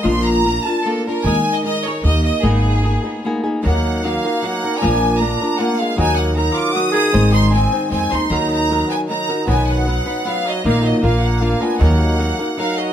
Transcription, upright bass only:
X:1
M:3/4
L:1/8
Q:1/4=153
K:G#m
V:1 name="Upright bass" clef=bass
A,,,4 z2 | D,, z3 D,,2 | G,,,4 z2 | [K:Ebm] E,,4 z2 |
B,,,4 z2 | E,,4 z2 | A,,,4 F,, E,, | E,,4 z2 |
=B,,,4 z2 | B,,,2 B,,,4 | E,,4 z2 |]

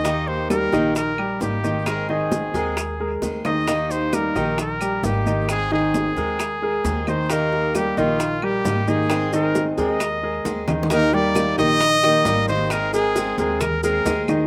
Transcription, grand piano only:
X:1
M:4/4
L:1/8
Q:1/4=133
K:Eb
V:1 name="Grand piano"
[E,Ee]2 [G,GB] [E,Ee]2 [G,GB]2 [E,Ee]- | [E,Ee] [E,Ee]2 [A,AB]2 [A,AB]2 [E,Ee] | [E,Ee]2 [G,GB] [E,Ee]2 [G,GB]2 [E,Ee]- | [E,Ee] [E,Ee]2 [A,AB]2 [A,AB]2 [E,Ee] |
[E,Ee]2 [G,GB] [E,Ee]2 [G,GB]2 [E,Ee]- | [E,Ee] [E,Ee]2 [A,AB]2 [A,AB]2 [E,Ee] | [E,Ee] [G,GB]2 [E,Ee]2 [E,Ee] [G,GB] [E,Ee]- | [E,Ee] [A,AB]2 [A,AB]2 [A,AB]2 [E,Ee] |]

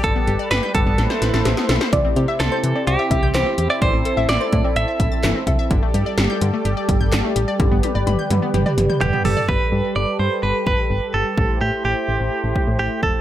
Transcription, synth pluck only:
X:1
M:4/4
L:1/16
Q:1/4=127
K:Gmix
V:1 name="Synth pluck"
z16 | d z2 e z c z d z2 e2 c3 z | d z2 e z c z d z2 e2 z2 e z | z16 |
z16 | z16 | z16 |]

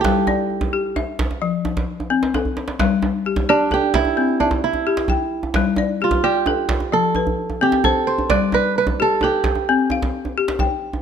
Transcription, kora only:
X:1
M:12/8
L:1/8
Q:3/8=87
K:Gmix
V:1 name="Kora"
G3 z8 z | z3 D G E2 D E4- | E z F G3 A2 z G A c | d B B A G4- G z3 |]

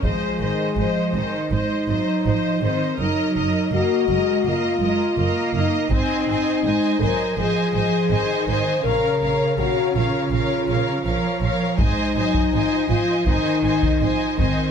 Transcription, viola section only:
X:1
M:4/4
L:1/8
Q:1/4=82
K:Abmix
V:1 name="Viola section"
c c c c c c c c | B B B B B B B B | c c c c c c c c | B B B B B B B B |
c c c c c c c c |]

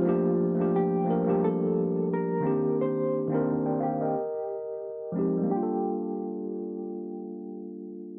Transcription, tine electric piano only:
X:1
M:4/4
L:1/16
Q:"Swing 16ths" 1/4=88
K:Gm
V:1 name="Tine electric piano"
z16 | z4 z [dg] [cf] [Be]2 z6 z | z16 |]
V:2 name="Tine electric piano"
[F,A,B,DG]3 [F,A,B,DG]3 [F,A,B,DB] [F,G,B,DG]6- [F,G,B,DG] [E,B,CDG]2- | [E,B,CDG]3 [E,B,CDB]3 z8 [F,_A,CEG]2 | [G,B,DFA]16 |]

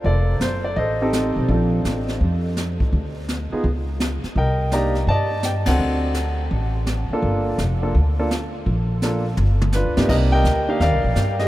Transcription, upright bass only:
X:1
M:4/4
L:1/8
Q:"Swing" 1/4=168
K:Gm
V:1 name="Upright bass" clef=bass
F,,,2 ^F,,,2 A,,,3 =B,,, | B,,,2 A,,,2 F,,3 A,, | D,,3 z ^C,,3 z | C,,4 G,,3 ^C,, |
D,,4 A,,,3 z | G,,,2 F,,,2 D,,4 | B,,,4 G,,,2- (3G,,, D,, G,, | [K:Cm] C,,2 D,,2 (3E,, C,, B,,, G,,2 |]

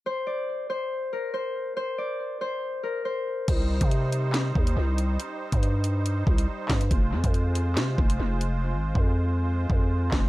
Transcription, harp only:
X:1
M:4/4
L:1/8
Q:1/4=140
K:Cm
V:1 name="Harp"
c d2 c z B c2 | c d2 c z B c2 | z8 | z8 |
z8 | z8 |]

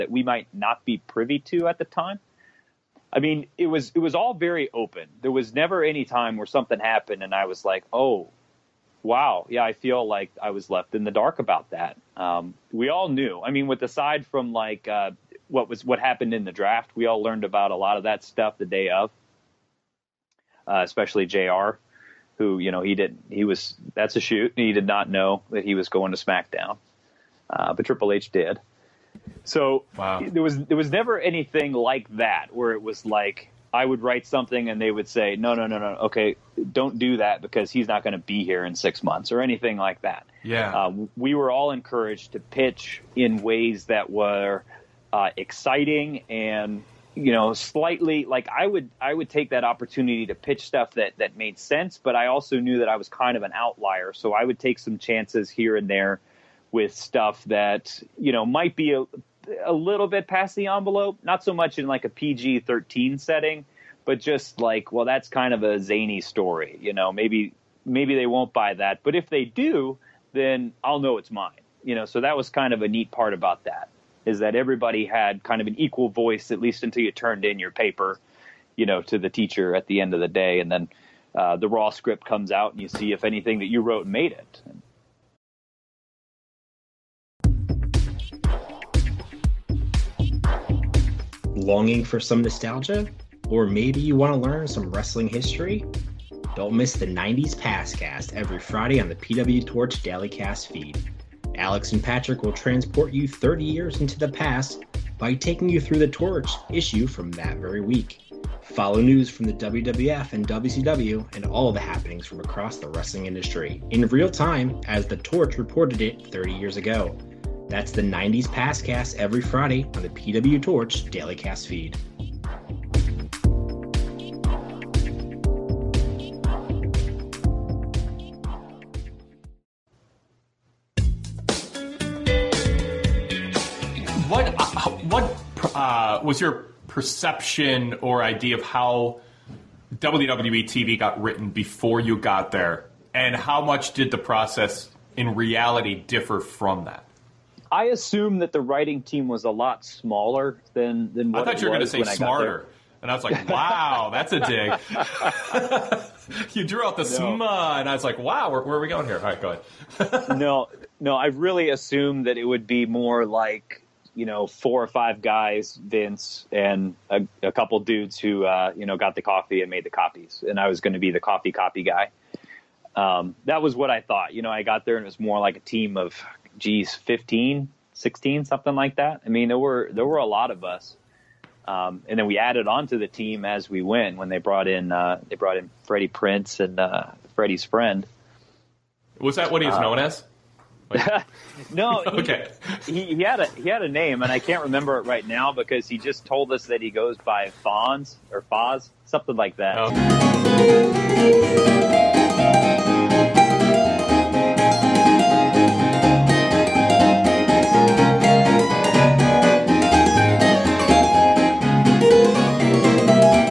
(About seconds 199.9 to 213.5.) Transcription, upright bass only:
X:1
M:4/4
L:1/8
Q:"Swing" 1/4=247
K:Fm
V:1 name="Upright bass" clef=bass
D,,2 A,,,2 B,,,2 _C,,2 | C,,4 G,,4 | F,,4 C,,2 G,,,2 | A,,,2 B,,,2 C,,4 |
F,,2 E,,2 C,, z B,,,2 | A,,,2 G,,,2 F,,,2 A,,,2 | C,,2 D,,2 E,,2 F,,2 | A,,2 G,,2 F,,2 E,,2 |
B,,,2 C,,2 D,,2 B,,,2 | =B,,,2 D,,2 =D,,2 =E,,2 | F,,2 E,,2 A,,2 G,,2 | F,,2 E,,2 F,,2 E,,2 |
D,,2 _C,,2 E,, z D,,2 | C,,2 B,,,2 C,,2 =E,, z |]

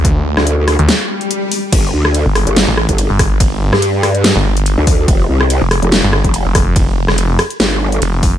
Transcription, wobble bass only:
X:1
M:4/4
L:1/16
Q:"Swing 16ths" 1/4=143
K:Fmix
V:1 name="Wobble bass" clef=bass
z3 D,,4 z8 z | G,,,2 D,,3 z2 G,,,2 z2 G,,,2 z3 | z3 G,,6 z4 D,,3 | F,,,2 C,,3 z2 F,,,2 z2 F,,,2 z3 |
z8 G,,,4 z4 |]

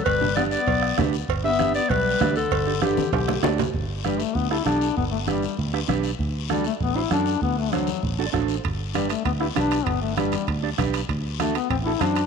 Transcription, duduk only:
X:1
M:4/4
L:1/8
Q:1/4=196
K:G
V:1 name="Duduk"
G,2 B, B,4 z | z B,2 B, G,3 D,- | D,2 D,2 D,2 z2 | z2 G, A, B, E D2 |
B, A, G,2 z4 | z2 G, A, B, E D2 | B, A, F,2 z4 | z2 G, A, B, E D2 |
B, A, G,2 z4 | z2 A, B, C E D2 |]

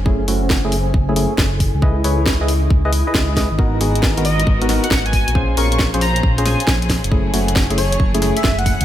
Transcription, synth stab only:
X:1
M:4/4
L:1/16
Q:"Swing 16ths" 1/4=136
K:F#dor
V:1 name="Synth stab"
[A,CEG]2 [A,CEF]3 [A,CEG] z3 [A,CEG] [A,CEG] z4 z | [EGBd]2 [EGBc]3 [EGBd] z3 [EGBd] z [EGBd]3 [EGBd] z | [B,DF^A]2 [B,DFG]3 [B,DFA] z3 [B,DFA] [B,DFA] z4 z | [C^EG^B]2 [CEG^A]3 [CEGB] z3 [CEGB] [CEGB] z4 z |
[A,CEG]2 [A,CEF]3 [A,CEG] z3 [A,CEG] [A,CEG] z4 z |]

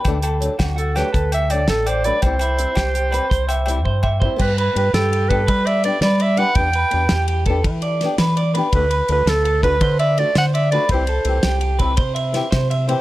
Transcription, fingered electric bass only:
X:1
M:12/8
L:1/8
Q:3/8=111
K:G
V:1 name="Fingered electric bass" clef=bass
D,,3 D,,3 D,,3 A,,,3 | C,,3 C,,3 C,,3 G,,3 | G,,2 G,, G,,3 G,3 G,3 | E,,2 E,, E,,3 E,3 E,3 |
D,,2 D,, D,,3 D,3 D,3 | C,,2 C,, C,,3 C,3 C,3 |]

